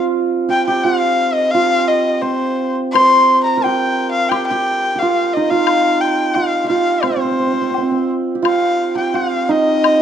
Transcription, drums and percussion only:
2.95 high woodblock medium
3.64 low woodblock soft
4.32 high woodblock soft
5.00 low woodblock soft
5.67 high woodblock medium
6.35 low woodblock soft
7.03 high woodblock soft
7.74 low woodblock soft
8.45 high woodblock soft
9.15 low woodblock soft
9.84 high woodblock medium

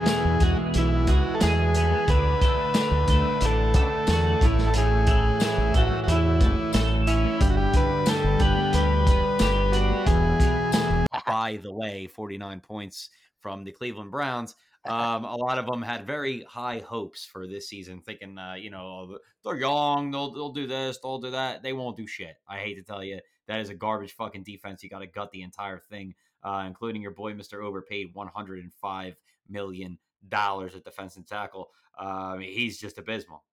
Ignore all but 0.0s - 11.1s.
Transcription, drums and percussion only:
0.06 snare medium
0.06 closed hi-hat medium
0.06 tambourine medium
0.40 kick medium
0.40 closed hi-hat medium
0.74 closed hi-hat medium
1.07 kick medium
1.07 closed hi-hat medium
1.41 snare loud
1.41 closed hi-hat medium
1.41 tambourine medium
1.75 closed hi-hat medium
2.08 kick loud
2.08 closed hi-hat medium
2.42 kick medium
2.42 closed hi-hat medium
2.74 snare medium
2.74 closed hi-hat medium
2.74 tambourine medium
3.08 kick medium
3.08 closed hi-hat medium
3.41 closed hi-hat medium
3.74 kick medium
3.74 closed hi-hat medium
4.07 snare loud
4.07 closed hi-hat medium
4.07 tambourine medium
4.41 kick medium
4.41 closed hi-hat medium
4.58 snare soft
4.74 closed hi-hat medium
5.07 kick medium
5.07 closed hi-hat medium
5.40 snare medium
5.40 closed hi-hat medium
5.40 tambourine medium
5.74 kick medium
5.74 closed hi-hat medium
6.08 closed hi-hat medium
6.41 kick medium
6.41 closed hi-hat medium
6.73 snare loud
6.73 closed hi-hat medium
6.73 tambourine medium
7.07 closed hi-hat medium
7.41 kick loud
7.41 closed hi-hat medium
7.73 kick medium
7.73 closed hi-hat medium
8.06 snare loud
8.06 closed hi-hat medium
8.06 tambourine medium
8.40 kick medium
8.40 closed hi-hat medium
8.73 closed hi-hat medium
9.07 kick medium
9.07 closed hi-hat medium
9.39 snare loud
9.39 closed hi-hat medium
9.39 tambourine medium
9.73 closed hi-hat medium
10.07 kick medium
10.07 closed hi-hat medium
10.40 kick medium
10.40 closed hi-hat medium
10.72 snare loud
10.72 closed hi-hat medium
10.72 tambourine medium

